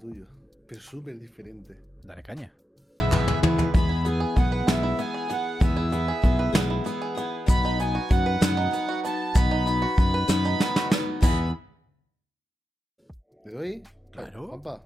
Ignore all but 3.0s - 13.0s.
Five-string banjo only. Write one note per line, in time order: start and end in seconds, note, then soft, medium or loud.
3.00 3.12 B3 medium
3.00 3.59 E4 medium
3.00 3.28 B4 medium
3.13 3.42 B3 medium
3.28 3.58 G#4 medium
3.43 3.73 B3 medium
3.59 3.74 B4 medium
3.74 4.04 B3 medium
3.89 4.52 E4 medium
4.05 4.35 B3 medium
4.20 4.52 G#4 medium
4.36 4.66 B3 medium
4.52 5.14 B4 medium
4.67 4.98 B3 medium
4.83 5.46 E4 medium
4.99 5.29 B3 medium
5.14 5.77 G#4 medium
5.30 5.61 B3 medium
5.62 5.91 B3 medium
5.77 6.39 E4 medium
5.92 6.22 B3 medium
6.08 6.39 G#4 medium
6.23 6.54 B3 medium
6.39 7.01 B4 medium
6.55 6.85 B3 medium
6.70 7.33 E4 medium
6.86 7.16 B3 medium
7.02 7.48 G#4 medium
7.17 7.47 B3 medium
7.49 7.79 B3 medium
7.65 8.27 D#4 medium
7.80 8.10 B3 medium
7.95 8.26 F#4 medium
8.11 8.41 B3 medium
8.26 8.88 B4 medium
8.42 8.72 B3 medium
8.57 9.20 D#4 medium
8.73 9.03 B3 medium
8.89 9.51 F#4 medium
9.05 9.35 B3 medium
9.36 9.66 B3 medium
9.51 10.13 D#4 medium
9.67 9.97 B3 medium
9.82 10.14 F#4 medium
9.99 10.29 B3 medium
10.14 10.76 B4 medium
10.30 10.60 B3 medium
10.45 11.07 D#4 medium
10.61 10.90 B3 medium
10.77 11.23 F#4 medium
10.92 11.22 B3 medium
11.23 11.52 B3 medium
11.23 11.52 E4 medium
11.23 11.52 G#4 medium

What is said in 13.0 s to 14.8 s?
¿Le doy? Claro.